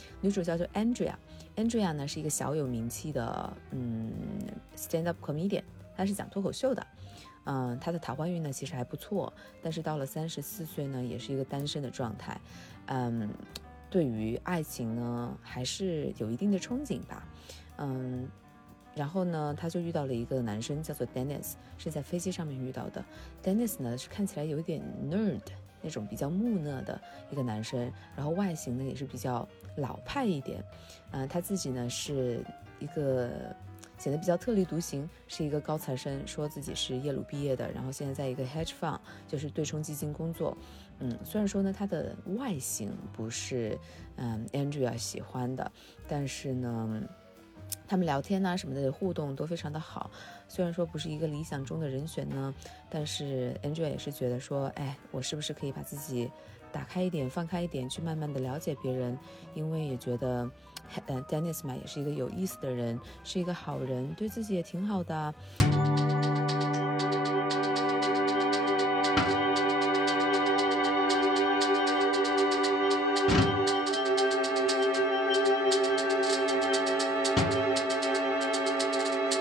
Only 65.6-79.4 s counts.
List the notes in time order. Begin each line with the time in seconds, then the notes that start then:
Already playing: D3 A3 B3 D4 A5
65.71 D4 G4 B4 F#5, shaker
65.85 shaker
65.97 shaker
66.09 shaker
66.23 shaker
66.35 shaker
66.49 shaker
66.61 shaker
66.74 shaker
66.99 shaker
67.12 shaker
67.25 shaker
67.50 shaker
67.63 shaker
67.76 shaker
67.89 shaker
68.02 shaker
68.15 shaker
68.28 shaker
68.40 shaker
68.53 shaker
68.67 shaker
68.79 shaker
69.04 shaker
69.17 mid tom, shaker
69.22 shaker
69.25 shaker
69.28 shaker
69.30 shaker
69.56 shaker
69.69 shaker
69.82 shaker
69.94 shaker
70.08 shaker
70.20 shaker
70.34 shaker
70.46 shaker
70.59 shaker
70.71 shaker
70.84 shaker
71.10 shaker
71.22 shaker
71.36 shaker
71.61 shaker
71.74 shaker
71.87 shaker
72.01 shaker
72.13 shaker
72.25 shaker
72.38 shaker
72.52 shaker
72.64 shaker
72.91 shaker
73.16 shaker
73.28 mid tom, shaker
73.31 mid tom
73.34 mid tom
73.38 mid tom, shaker
73.67 shaker
73.87 shaker
73.91 C#4 A4 E5, shaker
74.05 shaker
74.18 shaker
74.31 shaker
74.44 shaker
74.56 shaker
74.69 shaker
74.82 shaker
74.94 shaker
75.34 shaker
75.45 shaker
75.72 shaker
75.84 shaker
75.98 shaker
76.10 shaker
76.23 shaker
76.26 shaker
76.29 shaker
76.33 shaker
76.48 shaker
76.62 shaker
76.74 shaker
76.87 shaker
77.00 shaker
77.25 shaker
77.37 mid tom, shaker
77.51 shaker
77.76 shaker
77.90 shaker
78.02 shaker
78.15 shaker
78.41 shaker
78.54 shaker
78.66 shaker
78.80 shaker
78.93 shaker
78.99 shaker
79.05 shaker
79.12 shaker
79.31 shaker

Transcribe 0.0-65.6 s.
女主叫做 Andrea，Andrea 呢是一个小有名气的嗯 stand up comedian，她是讲脱口秀的。嗯，她的桃花运呢其实还不错，但是到了三十四岁呢，也是一个单身的状态。嗯，对于爱情呢，还是有一定的憧憬吧。嗯。然后呢，他就遇到了一个男生，叫做 Dennis，是在飞机上面遇到的。Dennis 呢是看起来有点 nerd 那种比较木讷的一个男生，然后外形呢也是比较老派一点。嗯，他自己呢是一个 显得比较特立独行，是一个高材生，说自己是耶鲁毕业的，然后现在在一个 hedge fund，就是对冲基金工作。嗯，虽然说呢他的外形不是 嗯 Andrea 喜欢的，但是呢。他们聊天呐什么的互动都非常的好，虽然说不是一个理想中的人选呢，但是 Angel 也是觉得说，哎，我是不是可以把自己 打开一点，放开一点，去慢慢的了解别人，因为也觉得，呃，Dennis 嘛也是一个有意思的人，是一个好人，对自己也挺好的，